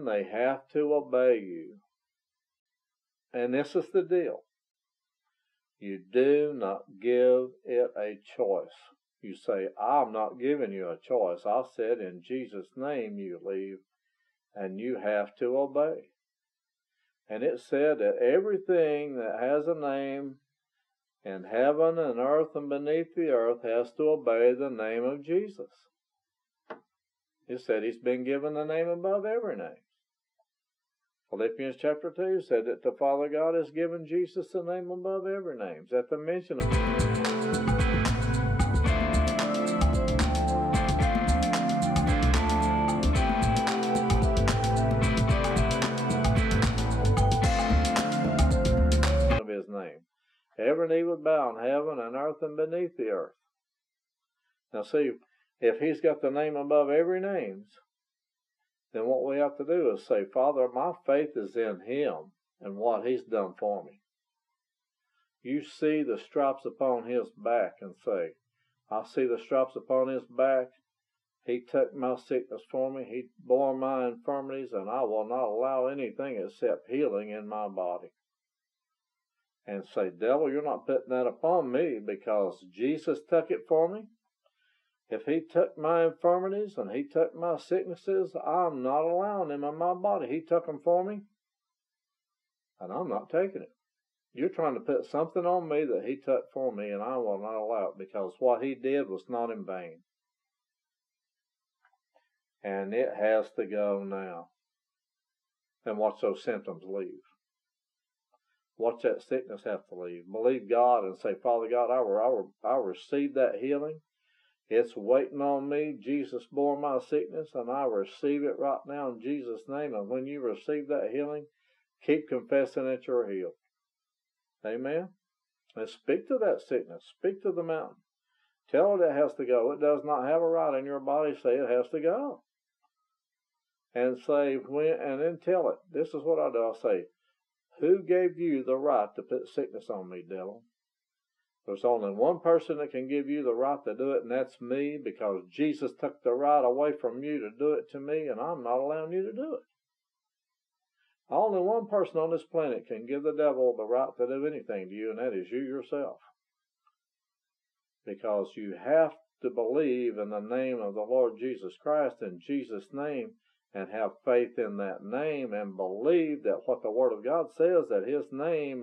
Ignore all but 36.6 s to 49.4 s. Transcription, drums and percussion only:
36.61 shaker
36.72 kick, shaker
36.87 high conga
36.99 low conga, shaker
37.15 shaker
37.26 clap, shaker
37.41 shaker
37.52 low conga, shaker
37.68 low woodblock, shaker
37.79 kick, shaker
38.05 clap, high conga, shaker
38.22 shaker
38.34 shaker
38.59 low woodblock, shaker
38.75 shaker
38.86 kick, muted conga, shaker
39.00 high conga
39.14 shaker
39.27 open hi-hat, muted conga, shaker
39.40 clap, shaker
39.54 open hi-hat
39.67 shaker
39.81 open hi-hat, muted conga, low woodblock, shaker
39.93 kick, shaker
40.08 open hi-hat
40.20 clap, muted conga, high conga, shaker
40.35 open hi-hat, shaker
40.48 shaker
40.74 kick, muted conga, low conga, shaker
40.89 open hi-hat, shaker
41.00 kick, shaker
41.15 muted conga, high conga
41.28 shaker
41.43 open hi-hat, shaker
41.54 clap, shaker
41.69 open hi-hat, muted conga
41.82 low conga, shaker
41.96 open hi-hat, low woodblock, shaker
42.07 kick, muted conga, shaker
42.23 open hi-hat
42.34 clap, high conga, shaker
42.49 open hi-hat, shaker
42.60 muted conga, shaker
42.88 low woodblock, shaker
43.03 open hi-hat, muted conga, shaker
43.15 kick, shaker
43.29 high conga
43.43 shaker
43.56 open hi-hat, muted conga, shaker
43.68 clap, shaker
43.83 open hi-hat
43.95 muted conga, shaker
44.10 open hi-hat, low woodblock, shaker
44.22 kick, shaker
44.37 open hi-hat
44.49 clap, muted conga, high conga, shaker
44.64 open hi-hat, shaker
44.77 shaker
44.91 muted conga
45.02 kick, low conga, shaker
45.17 open hi-hat, shaker
45.29 kick, shaker
45.44 open hi-hat, muted conga, high conga, low woodblock, shaker
45.57 shaker
45.71 open hi-hat, shaker
45.83 clap, muted conga, shaker
45.98 open hi-hat, shaker
46.09 low conga, shaker
46.24 open hi-hat, low woodblock, shaker
46.36 kick, muted conga, shaker
46.51 open hi-hat
46.63 kick, clap, high conga, shaker
46.78 open hi-hat, muted conga, shaker
46.91 shaker
47.05 open hi-hat, shaker
47.17 low woodblock, shaker
47.32 open hi-hat, muted conga, shaker
47.44 kick, crash, muted conga, shaker
47.59 low woodblock, shaker
47.70 high conga, low conga
47.85 open hi-hat, shaker
47.97 clap, muted conga, shaker
48.12 open hi-hat, shaker
48.24 high conga, low conga
48.39 open hi-hat, muted conga, low woodblock, shaker
48.51 kick, shaker
48.65 open hi-hat, shaker
48.77 high conga
48.92 open hi-hat, muted conga, shaker
49.04 clap, shaker
49.20 shaker
49.31 muted conga, high conga, low woodblock

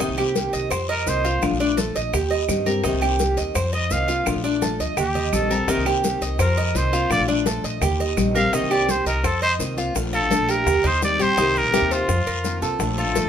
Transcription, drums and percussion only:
0.00 high bongo, high conga, long guiro, maracas
0.18 high conga, claves, maracas
0.36 high bongo, high conga, short guiro, maracas
0.53 high bongo, short guiro, maracas
0.71 high bongo, high conga, long guiro, claves, maracas
0.89 high bongo, high conga, maracas
1.07 high bongo, low bongo, high conga, short guiro, maracas
1.25 high bongo, high conga, short guiro, maracas
1.42 high bongo, high conga, long guiro, claves, maracas
1.60 high conga, maracas
1.78 high bongo, high conga, short guiro, maracas
1.96 high bongo, short guiro, maracas
2.13 high bongo, high conga, low conga, long guiro, claves, maracas
2.31 high bongo, high conga, maracas
2.49 high bongo, low bongo, high conga, short guiro, claves, maracas
2.66 high bongo, high conga, short guiro, maracas
2.84 high bongo, long guiro, maracas
3.02 high conga, claves, maracas
3.19 high bongo, high conga, short guiro, maracas
3.37 high bongo, short guiro, maracas
3.55 high bongo, high conga, long guiro, claves, maracas
3.73 high bongo, high conga, maracas
3.91 high bongo, low bongo, high conga, short guiro, maracas
4.09 high bongo, high conga, short guiro, maracas
4.26 high bongo, high conga, long guiro, claves, maracas
4.44 high conga, maracas
4.62 high bongo, high conga, short guiro, maracas
4.80 high bongo, short guiro, maracas
4.97 high bongo, high conga, low conga, long guiro, claves, maracas
5.15 high bongo, high conga, low conga, maracas
5.33 high bongo, low bongo, high conga, short guiro, claves, maracas
5.51 high bongo, high conga, short guiro, maracas
5.68 high bongo, high conga, long guiro, maracas
5.86 high conga, claves, maracas
6.04 high bongo, high conga, short guiro, maracas
6.22 high bongo, short guiro, maracas
6.39 high bongo, high conga, long guiro, claves, maracas
6.57 high bongo, high conga, maracas
6.75 high bongo, low bongo, high conga, short guiro, maracas
6.93 high bongo, high conga, short guiro, maracas
7.10 high bongo, high conga, long guiro, claves, maracas
7.28 high conga, maracas
7.46 high bongo, high conga, short guiro, maracas
7.64 high bongo, short guiro, maracas
7.82 high bongo, high conga, low conga, long guiro, claves, maracas
8.00 high bongo, high conga, maracas
8.17 high bongo, low bongo, high conga, short guiro, claves, maracas
8.35 high bongo, high conga, short guiro, maracas
8.53 high bongo, long guiro, maracas
8.71 high conga, claves, maracas
8.89 high bongo, high conga, short guiro, maracas
9.06 high bongo, short guiro, maracas
9.24 high bongo, high conga, long guiro, claves, maracas
9.42 high bongo, high conga, maracas
9.60 high bongo, low bongo, high conga, short guiro, maracas
9.77 high bongo, high conga, short guiro, maracas
9.95 high bongo, high conga, long guiro, maracas
10.13 high conga, maracas
10.31 high bongo, high conga, short guiro, maracas
10.49 high bongo, short guiro, maracas
10.66 high bongo, high conga, low conga, long guiro, maracas
10.85 high bongo, high conga, low conga, maracas
11.02 high bongo, low bongo, high conga, short guiro, maracas
11.20 high bongo, high conga, short guiro, maracas
11.38 high bongo, high conga, long guiro, maracas
11.56 high conga, maracas
11.74 high bongo, high conga, short guiro, maracas
11.91 high bongo, short guiro, maracas
12.09 high bongo, high conga, long guiro, maracas
12.27 high bongo, high conga, maracas
12.44 high bongo, low bongo, high conga, short guiro, maracas
12.62 high bongo, high conga, short guiro, maracas
12.80 high bongo, high conga, long guiro, maracas
12.98 high conga, maracas
13.15 high bongo, high conga, short guiro, maracas

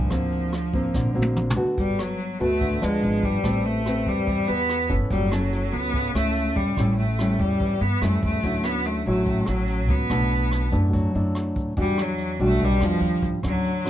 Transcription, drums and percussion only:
0.10 kick, cross-stick, closed hi-hat
0.32 closed hi-hat
0.53 cross-stick, closed hi-hat
0.74 kick, closed hi-hat
0.94 kick, snare
1.22 high tom
1.36 mid tom
1.50 mid tom
1.78 kick, closed hi-hat
1.99 cross-stick, closed hi-hat
2.20 closed hi-hat
2.41 closed hi-hat
2.61 kick, closed hi-hat
2.82 cross-stick, closed hi-hat
3.02 closed hi-hat
3.23 kick, closed hi-hat
3.44 kick, cross-stick, closed hi-hat
3.65 closed hi-hat
3.86 cross-stick, closed hi-hat
4.06 kick, closed hi-hat
4.27 kick, closed hi-hat
4.49 closed hi-hat
4.69 cross-stick, closed hi-hat
4.90 kick, closed hi-hat
5.11 kick, closed hi-hat
5.32 cross-stick, closed hi-hat
5.53 closed hi-hat
5.74 closed hi-hat
5.94 kick, closed hi-hat
6.15 cross-stick, closed hi-hat
6.35 closed hi-hat
6.56 kick, closed hi-hat
6.77 kick, cross-stick, closed hi-hat
6.98 closed hi-hat
7.19 cross-stick, closed hi-hat
7.39 kick, closed hi-hat
7.60 kick, closed hi-hat
7.81 closed hi-hat
8.02 cross-stick, closed hi-hat
8.23 kick, closed hi-hat
8.43 kick, closed hi-hat
8.64 cross-stick, closed hi-hat
8.84 closed hi-hat
9.05 closed hi-hat
9.26 kick, closed hi-hat
9.46 cross-stick, closed hi-hat
9.68 closed hi-hat
9.89 kick, closed hi-hat
10.10 kick, cross-stick, closed hi-hat
10.31 closed hi-hat
10.51 cross-stick, closed hi-hat
10.73 kick, closed hi-hat
10.93 kick, closed hi-hat
11.14 closed hi-hat
11.35 cross-stick, closed hi-hat
11.56 kick, closed hi-hat
11.77 kick, closed hi-hat
11.98 cross-stick, closed hi-hat
12.18 closed hi-hat
12.39 closed hi-hat
12.60 kick, closed hi-hat
12.80 cross-stick, closed hi-hat
13.01 closed hi-hat
13.22 kick, closed hi-hat
13.43 kick, cross-stick, closed hi-hat
13.64 closed hi-hat
13.85 cross-stick, closed hi-hat

